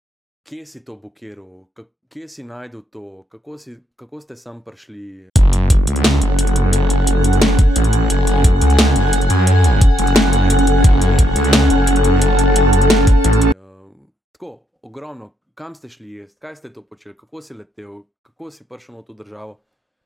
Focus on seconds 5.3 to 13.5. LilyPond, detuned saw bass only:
\new Staff \with { instrumentName = "Detuned saw bass" } { \clef bass \time 4/4 \key fis \minor \tempo 4 = 175 fis,,4. cis,4 fis,,4.~ | fis,,2~ fis,,8 r8 a,,8 a,,8 | fis,,4. cis,4 fis,,4 fis,8~ | fis,4 r8 fis,,2~ fis,,8 |
fis,,4. cis,4 fis,,4.~ | fis,,2~ fis,,8 r8 a,,8 a,,8 | }